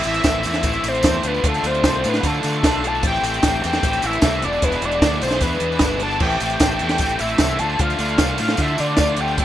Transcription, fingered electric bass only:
0.05 A1
0.24 A1
0.45 E2
0.63 A1
0.84 A1
1.03 E2
1.24 D2
1.43 D2
1.64 D2
1.83 C2
2.05 A2
2.24 D3
2.44 D3
2.64 B1
3.03 A1
3.23 A1
3.43 A1
3.65 E2
3.83 A1
4.04 A1
4.22 C2
4.43 E1
4.63 E1
4.82 E1
5.02 D2
5.23 B1
5.41 E2
5.61 E2
5.80 G1
6.21 A1
6.41 A1
6.61 A1
6.81 E2
6.99 A1
7.21 A1
7.40 C2
7.60 D2
7.80 D2
7.99 D2
8.19 C2
8.40 A2
8.59 D3
8.80 D3
8.98 D2
9.38 A1

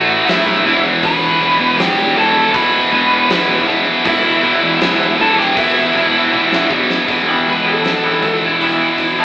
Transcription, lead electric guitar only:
Already playing: F#4 F#5
0.28 E4 E5
1.04 B4 B5
1.79 G4 G5
2.17 A4 A5
2.54 B4 B5
4.07 E4 E5
5.21 A4 A5
5.38 G4 G5
5.57 E4 E5
7.49 B4
7.69 A4
8.46 E4
9.20 D4

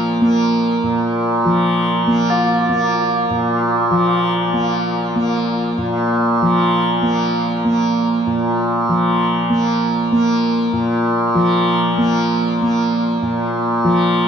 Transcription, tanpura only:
Already playing: A#2 F3 A#3
0.21 A#3
0.83 A#2
1.45 F3
2.07 A#3
2.69 A#3
3.30 A#2
3.91 F3
4.53 A#3
5.16 A#3
5.78 A#2
6.42 F3
7.03 A#3
7.65 A#3
8.27 A#2
8.89 F3
9.50 A#3
10.12 A#3
10.73 A#2
11.35 F3
11.98 A#3
12.62 A#3
13.22 A#2
13.84 F3

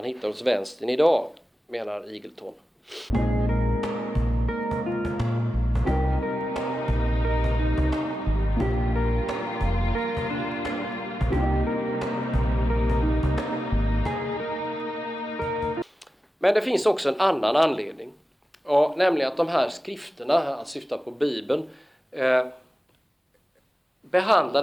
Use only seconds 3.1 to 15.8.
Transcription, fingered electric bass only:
3.15 A#1
4.16 A#1
5.20 A#2
5.54 A#1
5.88 C2
6.88 A#1
7.78 C2
8.26 G#1
8.60 A#1
9.61 F1
11.21 A#1
11.33 C2
12.34 A#1
13.23 C2
13.72 G#1

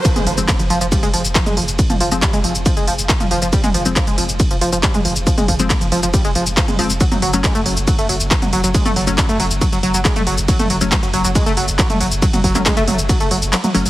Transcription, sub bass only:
0.16 F1
0.27 F1
0.38 F1
0.59 F1
0.70 F1
0.81 F1
1.03 F1
1.14 F1
1.25 F1
1.57 F1
1.68 F1
1.90 F1
2.01 F1
2.12 F1
2.33 F1
2.44 F1
2.55 F1
2.77 F1
2.88 F1
2.99 F1
3.31 F1
3.42 F1
3.64 F1
3.75 F1
3.86 F1
4.07 F1
4.18 F1
4.29 F1
4.51 F1
4.61 F1
4.73 F1
5.05 F1
5.16 F1
5.38 F1
5.48 F1
5.59 F1
5.81 F1
5.92 F1
6.03 F1
6.25 F1
6.35 F1
6.46 F1
6.79 F1
6.90 F1
7.12 F#1
7.22 F#1
7.33 F#1
7.55 F#1
7.66 F#1
7.77 F#1
7.99 F#1
8.09 F#1
8.20 F#1
8.53 F#1
8.64 F#1
8.86 F#1
8.96 F#1
9.07 F#1
9.29 F#1
9.40 F#1
9.51 F#1
9.72 F#1
9.83 F#1
9.94 F#1
10.27 F#1
10.38 F#1
10.59 F#1
10.70 F#1
10.81 F#1
11.03 F#1
11.14 F#1
11.25 F#1
11.47 F#1
11.57 F#1
11.68 F#1
12.01 F#1
12.12 F#1
12.33 F#1
12.44 F#1
12.55 F#1
12.77 F#1
12.88 F#1
12.99 F#1
13.20 F#1
13.31 F#1
13.42 F#1
13.74 F#1
13.86 F#1

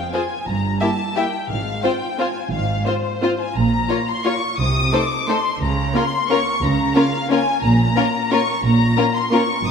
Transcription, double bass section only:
0.47 G1
1.49 G#1
2.52 G#1
3.56 A#1
4.59 C2
5.61 C#2
6.62 C#2
7.64 A#1
8.64 A#1
9.65 F#1

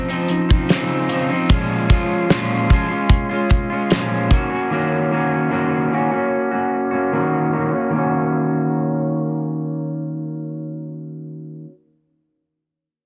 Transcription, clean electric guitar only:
Already playing: F3
0.09 F3 C4 D#4
0.49 F3 C4 D#4
0.70 C#3 F3 C4 D#4
1.09 C#3 F3 C4 D#4
1.29 F3 C4 D#4
1.49 A#2 F3 G#3 C#4 F4
1.89 F3 G#3 C#4 F4
2.30 A#2 F3 G#3 C#4 F4
2.70 F3 G#3 C#4 F4
2.88 C#4 F4
2.92 G#3
3.29 G#3 C#4 F4
3.70 G#3 C#4 F4
3.90 A#2 F3 G#3 C#4 F4
4.29 D#3 A#3 C#4
4.33 F#4
4.50 C#4 F#4
4.54 A#3
4.70 D#3 A#3 C#4 F#4
5.11 D#3 A#3 C#4 F#4
5.50 D#3 A#3 C#4 F#4
5.91 D#3 A#3 C#4 F#4
6.11 A#3 C#4 F#4
6.51 A#3 C#4 F#4
6.91 A#3 C#4 F#4
7.12 D#3 A#3 C#4 F#4
7.52 D#3 A#3 C#4 F#4
7.71 A#3 C#4 F#4
7.90 D#3 A#3
7.96 C#4 F#4

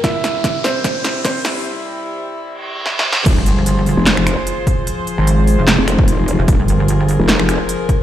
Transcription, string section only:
0.04 C2 C3 G3 E4
3.26 F3 F4 G#4 C5
6.48 A#4

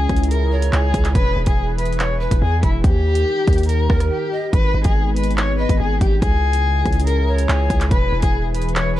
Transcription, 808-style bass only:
0.09 C#2
0.73 C#2
0.94 C#2
1.15 E1
1.36 E1
1.47 E1
2.31 E1
2.42 E2
2.63 E1
2.84 D#2
3.48 D#2
3.90 D#2
4.53 G#1
4.74 G#1
4.85 G#1
5.69 G#1
5.80 G#1
6.01 G#1
6.22 C#2
6.86 C#2
7.49 C#2
7.70 C#2
7.91 E1
8.12 E1
8.23 E1

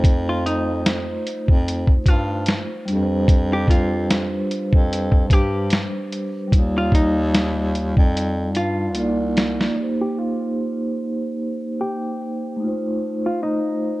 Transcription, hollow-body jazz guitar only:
0.29 F4
0.46 D#4
2.08 F4
3.53 G4
3.70 F4
5.33 G4
6.78 F4
6.94 D#4
8.57 F4
10.01 G4
10.18 F4
11.81 G4
13.26 F4
13.43 D#4

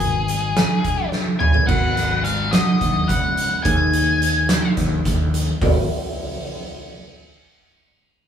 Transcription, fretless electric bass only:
Already playing: G#1
1.40 B1
1.69 G#1
2.81 D#2
3.09 C#2
3.65 D#2
4.77 D#2
5.06 D#2
5.62 G#1

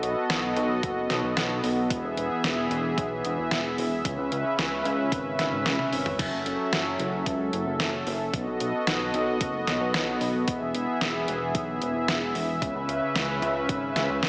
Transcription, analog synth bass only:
0.03 B1
0.29 B1
0.56 B1
0.83 F#1
1.10 B1
1.24 B1
1.37 B1
1.64 B1
1.90 E1
2.04 E1
2.17 E1
2.44 E1
2.71 E1
2.98 B1
3.25 E1
3.38 E1
3.51 E1
3.78 E1
4.05 C#2
4.18 C#2
4.32 C#2
4.59 C#2
4.85 C#2
5.12 G#1
5.38 G#1
5.52 G#1
5.66 C#2
5.92 G#1
6.19 F#1
6.33 F#1
6.46 F#1
6.73 F#1
7.00 F#1
7.26 C#2
7.53 F#1
7.67 F#1
7.80 F#1
8.07 F#1
8.33 B1
8.47 B1
8.61 B1
8.88 B1
9.14 B1
9.41 F#1
9.68 B1
9.81 B1
9.94 B1
10.21 B1
10.48 E1
10.61 E1
10.75 E1
11.01 E1
11.28 E1
11.55 B1
11.81 E1
11.95 E1
12.08 E1
12.35 E1
12.62 C#2
12.75 C#2
12.89 C#2
13.15 C#2
13.42 C#2
13.69 G#1
13.96 C#2
14.09 C#2
14.22 C#2

